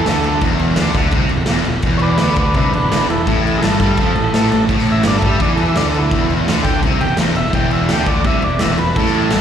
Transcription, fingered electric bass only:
0.07 D2
0.42 E1
0.76 D2
0.94 D2
1.12 C2
1.30 E1
1.49 E1
1.66 E1
1.83 E1
2.19 D2
2.37 D2
2.55 C2
2.71 E1
2.90 E1
3.08 E1
3.27 A1
3.63 G1
3.81 G2
3.98 F2
4.17 A1
4.34 A1
4.52 A1
4.69 A1
5.04 G1
5.22 G2
5.41 E2
5.76 D2
6.12 E1
6.45 D2
6.64 D2
6.82 C2
6.99 E1
7.17 E1
7.35 E1
7.53 E1
7.89 D2
8.06 D2
8.25 C2
8.43 E1
8.61 E1
8.79 E1
8.97 A1
9.33 G1

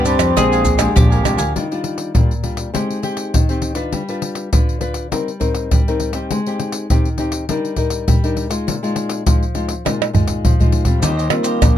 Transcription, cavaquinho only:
0.05 D4 G4 B4 D5
0.36 D4 A#4 F5 G#5
0.52 A#4 F5 G#5
0.65 muted cavaquinho stroke
0.78 A#4 F5 G#5
1.10 A#4 F5 G#5
1.23 D4 A#4 F5 G#5
1.37 A#4 F5 G#5
11.02 D#4 G4 C5 D#5
11.17 G4 C5 D#5
11.30 muted cavaquinho stroke
11.43 G4 C5 D#5

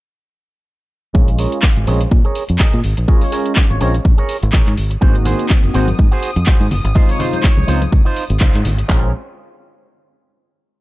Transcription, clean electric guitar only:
1.14 G#4 A#4 C#5
1.39 G#4 A#4 C#5
1.76 muted clean electric guitar stroke
1.87 G#4 A#4 C#5
2.11 muted clean electric guitar stroke
2.25 G#4 A#4 C#5
2.59 G#4 A#4 D#5
2.97 muted clean electric guitar stroke
3.08 G#4 A#4 C#5
3.32 G#4 A#4 C#5
3.70 muted clean electric guitar stroke
3.81 G#4 A#4 C#5
4.05 muted clean electric guitar stroke
4.18 G#4 A#4 C#5
4.53 G#4 A#4 C#5
4.90 muted clean electric guitar stroke
5.01 F#4 G#4 C5
5.25 F#4 G#4 C5
5.63 muted clean electric guitar stroke
5.74 F#4 G#4 C5
5.99 muted clean electric guitar stroke
6.11 F#4 G#4 C5
6.47 F#4 G#4 C5
6.84 muted clean electric guitar stroke
6.95 D#4 F4 C5
7.19 D#4 F4 C5
7.57 muted clean electric guitar stroke
7.67 D#4 F4 C5
7.92 muted clean electric guitar stroke
8.05 D#4 F4 C5
8.40 D#4 F4 C5
8.78 muted clean electric guitar stroke
8.88 C#4 G#4 A#4

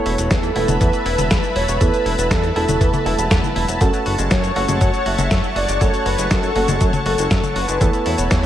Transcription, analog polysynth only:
Already playing: C#5
0.31 A4
0.81 B4
1.56 C#5
1.81 B4
2.31 A4
4.31 C#5
4.81 C#5
5.06 E5
5.57 D5
5.82 C#5
6.07 B4
6.31 A4
6.81 C#5
7.07 A4
7.56 B4
8.06 C#5

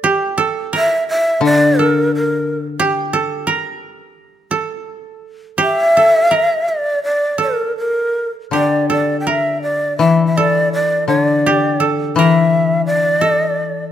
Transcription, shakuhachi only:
0.77 E5
1.09 E5
1.45 D5
1.79 A#4
2.15 A#4
5.62 E5
6.69 D5
7.04 D5
7.42 A#4
7.78 A#4
8.53 D5
8.90 D5
9.20 G5
9.28 E5
9.63 D5
9.99 E5
10.26 E5
10.37 D5
10.73 D5
11.08 C#5
11.21 D5
12.16 E5
12.86 D5

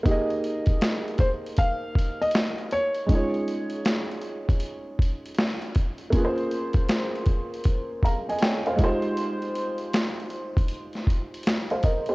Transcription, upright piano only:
0.03 A#3 D#4 G4
0.09 G#4 D#5
3.07 G#3 C#4 D#4
3.12 F4 G#4 C#5
6.10 A#3 C#4
6.14 F4 G#4 B4
6.25 C5
8.04 F5 A#5
8.29 D#5 G#5
8.42 C#5 G5
8.67 C5 F5
8.76 G#3 D#4 F4
8.82 G4 C5
11.71 C5 F5
11.84 A#4 D#5
12.09 G4 C5

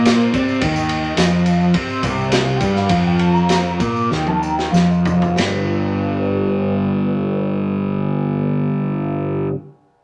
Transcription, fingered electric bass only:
Already playing: A#2
0.34 C3
0.62 D#2
1.18 F2
1.75 C3
2.03 C2
2.61 G2
2.90 F2
3.80 A#2
4.12 D#2
4.73 F2
5.38 G1

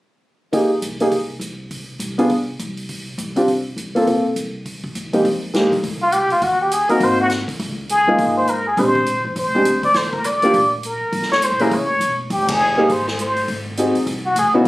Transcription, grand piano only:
0.52 A#3 D#4 G4 G#4
1.01 A#3 D#4 G4 G#4
2.18 B3 D4 F4 G#4
3.36 C4 D4 F4 G4
3.95 A#3 C4 F4 A4
4.07 A#3 C4 F4 A4
5.13 F2 G#3 A#3 D#4 G4
5.54 G#3 A#3 D#4 G4
6.89 A#3 C4 D#4 F#4
8.07 G#3 A#3 D#4 F4
8.78 G#3 C4 D4 G4
9.55 G#3 C4 D4 G4
10.43 A#3 D4 F4 G4
11.60 A#3 C#4 E4 G#4
12.78 A#3 D#4 G4 G#4
13.78 C4 D#4 F#4 G#4
14.54 C#3 B3 D#4 E4 F#4

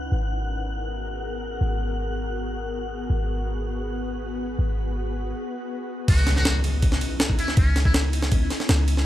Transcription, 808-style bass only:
Already playing: C#2
0.12 G#1
1.61 G#1
3.10 G#1
4.59 G#1
6.08 C#2
7.01 B1
7.20 C#2
7.57 C#2
8.69 C#2

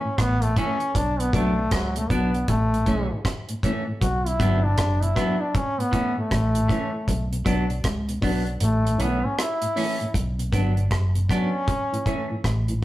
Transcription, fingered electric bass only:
0.19 A1
0.95 B1
1.34 B1
1.72 C#2
2.11 B1
2.49 A1
2.86 B1
4.02 B1
4.40 G1
4.78 F#1
6.31 A1
7.08 B1
7.46 B1
7.85 C#2
8.22 B1
8.61 A1
8.99 B1
10.15 B1
10.53 G1
10.91 F#1
12.45 A1

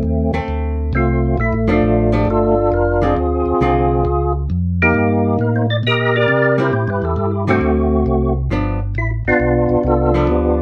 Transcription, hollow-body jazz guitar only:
0.34 A3 C4
1.68 F3 A3 D4
2.12 F3 A3 D4
3.02 D3 G#3 C4 F4
3.61 D3 G#3 C4 F4
6.58 G3 C4 E4
7.47 D3 A3 C4 F#4
8.51 F3 B3 D4
10.14 F3 B3 D4

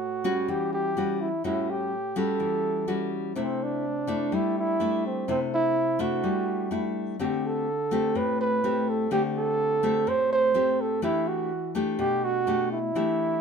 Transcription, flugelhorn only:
Already playing: F#4
0.50 G4
0.73 G4
1.21 E4
1.46 E4
1.70 G4
2.18 A4
3.40 C4
3.63 D4
4.34 E4
4.59 E4
5.06 C4
5.30 C4
5.54 E4
6.01 F#4
7.23 G4
7.46 A4
8.17 B4
8.41 B4
8.89 A4
9.13 G4
9.37 A4
10.09 C5
10.32 C5
10.81 A4
11.03 E4
11.28 F#4
11.99 G4
12.24 F#4
12.72 E4

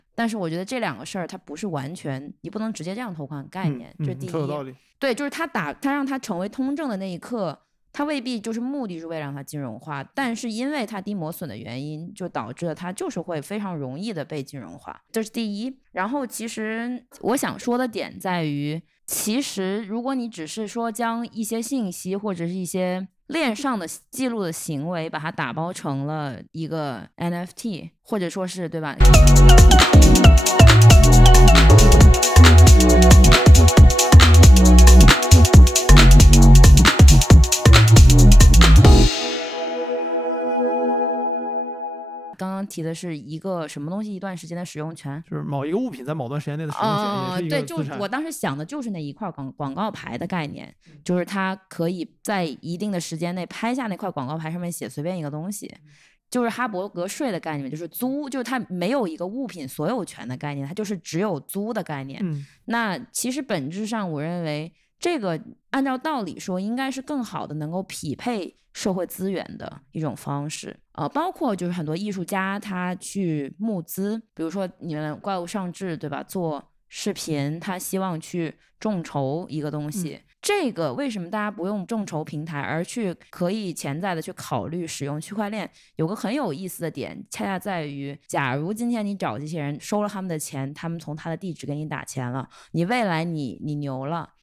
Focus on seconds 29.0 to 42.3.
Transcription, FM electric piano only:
29.93 F#3 A#3 B3 C#4 D#4
31.70 E4 G#4 A4 B4 C#5
38.84 B3 D#4 E4 F#4 G#4

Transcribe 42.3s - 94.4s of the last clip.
刚刚提的是一个什么东西一段时间的使用权，就是某一个物品在某段时间内的使用权啊、也是一对。就我当时想的就是那一块广广告牌的概念，就是它可以在一定的时间内拍下那块广告牌上面写随便一个东西，就是哈伯格税的概念，就是租，就是它没有一个物品所有权的概念，它就是只有租的概念。嗯那其实本质上，我认为这个按照道理说，应该是更好的能够匹配社会资源的一种方式。呃，包括就是很多艺术家他去募资，比如说你们怪物上志，对吧？做视频，他希望去众筹一个东西。这个为什么大家不用众筹平台，而去可以潜在的去考虑使用区块链？有个很有意思的点，恰恰在于，假如今天你找这些人收了他们的钱，他们从他的地址给你打钱了，你未来你你牛了。